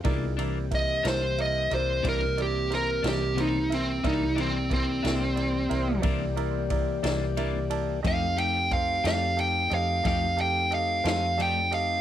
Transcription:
<<
  \new Staff \with { instrumentName = "Lead electric guitar" } { \time 12/8 \key c \mixolydian \tempo 4. = 60 r4 ees''8 c''8 ees''8 c''8 bes'8 g'8 bes'8 g'8 ees'8 c'8 | ees'8 c'8 c'2 r2. | f''8 g''8 f''8 f''8 g''8 f''8 f''8 g''8 f''8 f''8 g''8 f''8 | }
  \new Staff \with { instrumentName = "Upright piano" } { \time 12/8 \key c \mixolydian <e' bes' d''>8 <e' bes' d''>8 <e' bes' e''>8 <e' bes' c''>8 <e' bes' e''>8 <e' bes' d''>8 <e' bes' d''>8 <e' bes' d''>8 <e' bes' c''>8 <e' bes' d''>8 <e' bes' c''>8 <e' bes' e''>8 | <e' bes' e''>8 <e' bes' d''>8 <e' bes' d''>8 <e' bes' e''>8 <e' bes' d''>8 <e' bes' e''>8 <e' bes' d''>8 <e' bes' d''>8 <e' bes' d''>8 <e' bes' d''>8 <e' bes' d'' e''>8 <e' bes' d'' a''>8 | <g' a' ees''>8 <g' a' f''>8 <g' a' c''>8 <g' a' d''>8 <g' a' f''>8 <g' a' ees''>8 <g' a' ees''>8 <g' a' f''>8 <g' a' ees''>8 <g' a' c''>8 <g' a' d''>8 <g' a' ees''>8 | }
  \new Staff \with { instrumentName = "Tonewheel organ" } { \time 12/8 \key c \mixolydian <b ees' f' aes'>8 <e bes c' g'>1~ <e bes c' g'>4. | <e bes g' d''>1. | <a c' ees' g'>1. | }
  \new Staff \with { instrumentName = "Clean electric guitar" } { \time 12/8 \key c \mixolydian <c e bes d'>8 <e bes d'>8 r8 <e bes d'>8 r4 <c e bes d'>8 r4 <e bes d'>8 <c e bes d'>8 r8 | <c e bes d'>8 <e bes d'>8 r8 <e bes d'>8 r4 <c e bes d'>8 r4 <e bes d'>8 <c e bes d'>8 r8 | <f a ees' g'>8 <a ees' g'>8 r8 <a ees' g'>8 r4 <f a ees' g'>8 r4 <a ees' g'>8 <f a ees' g'>8 r8 | }
  \new Staff \with { instrumentName = "Fingered electric bass" } { \clef bass \time 12/8 \key c \mixolydian c,4. c,4 c,8 c,4. c,4. | c,4. c,4 c,8 c,4. c,4. | f,4. f,4 f,8 f,4. f,4. | }
  \new DrumStaff \with { instrumentName = "Drums" } \drummode { \time 12/8 <bd cymr>8 cymr8 <bd cymr>8 <cymr sn>8 cymr8 cymr8 <bd cymr>8 cymr8 <cymr sn>8 <cymr sn>8 cymr8 cymr8 | <bd cymr>8 cymr8 <bd cymr>8 <cymr sn>8 cymr8 cymr8 <bd cymr>8 cymr8 <bd cymr>8 <cymr sn>8 cymr8 cymr8 | <bd cymr>8 cymr8 <bd cymr>8 <cymr sn>8 cymr8 cymr8 <bd cymr sn>8 cymr8 cymr8 <cymr sn>8 cymr8 cymr8 | }
>>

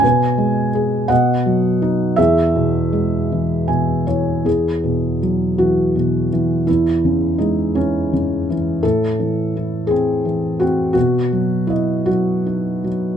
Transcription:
<<
  \new Staff \with { instrumentName = "Felt piano" } { \time 6/8 \key e \major \tempo 4. = 55 << { b'4. dis''4. | gis'2~ gis'8 r8 | r2. | r2. |
r2. | r2. | } \\ { gis''4 r8 fis''4. | e''2~ e''8 r8 | gis'4 r8 fis'4 r8 | e'4 dis'8 cis'4 r8 |
a'4. gis'4 fis'8 | fis'4 e'8 fis'4 r8 | } >> }
  \new Staff \with { instrumentName = "Felt piano" } { \clef bass \time 6/8 \key e \major b,8 gis8 gis'8 b,8 fis8 dis'8 | e,8 b,8 gis8 e8 <b, gis''>8 <e cis''>8 | e,8 b,8 fis8 e8 b,8 e8 | e,8 cis8 gis8 e8 cis8 e8 |
a,8 e8 e'8 c'8 e8 c'8 | b,8 fis8 dis''8 fis8 dis'8 fis8 | }
>>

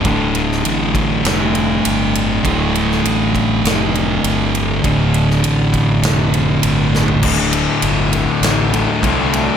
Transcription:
<<
  \new Staff \with { instrumentName = "Synth drone" } { \clef bass \time 4/4 \key c \dorian \tempo 4 = 100 <d g d'>1~ | <d g d'>1~ | <d g d'>1 | <d a d'>1 | }
  \new Staff \with { instrumentName = "Distorted electric guitar" } { \clef bass \time 4/4 \key c \dorian <d, a, d>1 | <d, a, d>1 | <d, a, d>1 | <d, a, d>2~ <d, a, d>8 <d, a, d>8 <d, a, d>4 | }
  \new Staff \with { instrumentName = "Distorted electric guitar" } { \clef bass \time 4/4 \key c \dorian <d, a, d>1 | <d, a, d>1 | <d, a, d>1 | r1 | }
  \new Staff \with { instrumentName = "Distorted electric guitar" } { \clef bass \time 4/4 \key c \dorian r1 | r1 | r1 | <d, a, d>4. <d, a, d>4. <d, a, d>4 | }
  \new Staff \with { instrumentName = "Fingered electric bass" } { \clef bass \time 4/4 \key c \dorian d,,4 a,,4 f,,4 g,,4 | d,,4 a,,4 f,,4 g,,4 | d,,4 a,,4 f,,4 g,,4 | d,,4 g,,4 a,,4 c,4 | }
  \new DrumStaff \with { instrumentName = "Drums" } \drummode { \time 4/4 <bd cymr>8 cymr16 sn16 cymr8 <bd cymr>8 <cymr sn>8 cymr8 cymr8 cymr8 | <bd cymr>8 cymr16 sn16 cymr8 <bd cymr>8 <cymr sn>8 cymr8 cymr8 cymr8 | <bd cymr>8 cymr16 sn16 cymr8 <bd cymr>8 <cymr sn>8 cymr8 cymr8 sn16 tomfh16 | <cymc bd>8 cymr8 cymr8 cymr8 <cymr sn>8 cymr8 <bd cymr>8 cymr8 | }
>>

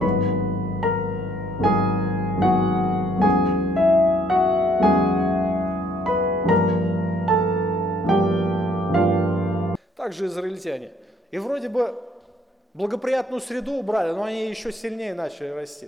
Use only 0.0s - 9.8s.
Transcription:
<<
  \new Staff \with { instrumentName = "Grand piano" } { \time 4/4 \key e \mixolydian \tempo 4 = 74 <b' b''>4 <ais' ais''>4 <gis' gis''>4 <fis' fis''>4 | \tuplet 3/2 { <gis' gis''>4 <e' e''>8~ <e' e''>8 <fis' fis''>4 } <gis' gis''>4 r8 <b' b''>8 | \key g \dorian <bes' bes''>4 <a' a''>4 <g' g''>4 <f' f''>4 | }
  \new Staff \with { instrumentName = "Grand piano" } { \clef bass \time 4/4 \key e \mixolydian <gis,, fis gis b dis'>2 <gis,, fis gis b dis'>4 <gis,, fis gis b dis'>4 | <e, fis gis b cis'>2 <e, fis gis b cis'>2 | \key g \dorian <g, f g bes d'>2 <g, f g bes d'>4 <g, f g bes d'>4 | }
>>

